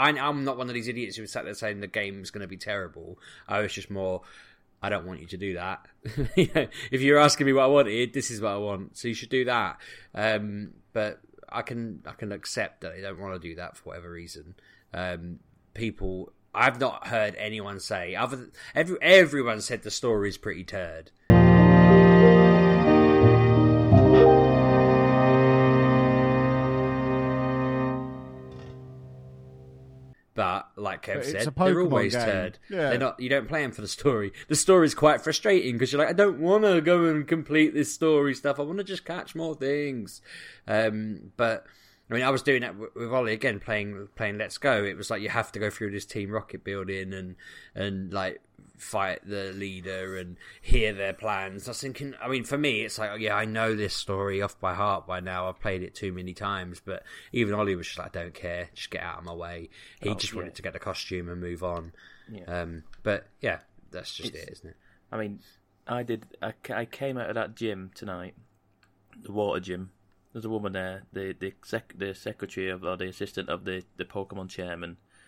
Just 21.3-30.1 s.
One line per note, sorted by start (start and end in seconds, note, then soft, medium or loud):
21.30 23.87 D#2 soft
21.30 21.76 A#2 soft
21.30 22.83 F3 medium
21.30 23.91 A#3 soft
21.30 23.91 G4 soft
21.30 23.92 D#5 soft
21.58 22.08 D#4 soft
21.90 22.41 G4 soft
22.22 22.74 A#4 soft
22.54 23.07 G4 soft
22.87 23.38 D#3 soft
22.87 23.42 D#4 soft
23.21 23.78 A#2 soft
23.56 23.91 D#4 soft
23.90 28.48 C2 soft
23.90 27.78 C3 soft
23.90 27.78 A#3 soft
23.90 27.79 G4 soft
23.90 27.79 D#5 soft
23.98 28.51 C3 soft
24.05 28.55 D#4 soft
24.12 28.59 G4 soft
24.20 28.62 A#4 soft
24.26 28.65 G5 soft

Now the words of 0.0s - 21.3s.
I, I'm not one of these idiots who sat there saying the game's going to be terrible. I was just more. I don't want you to do that. If you're asking me what I wanted, this is what I want. So you should do that. Um, but I can I can accept that they don't want to do that for whatever reason. Um, people, I've not heard anyone say other. Than, every everyone said the story's pretty turd.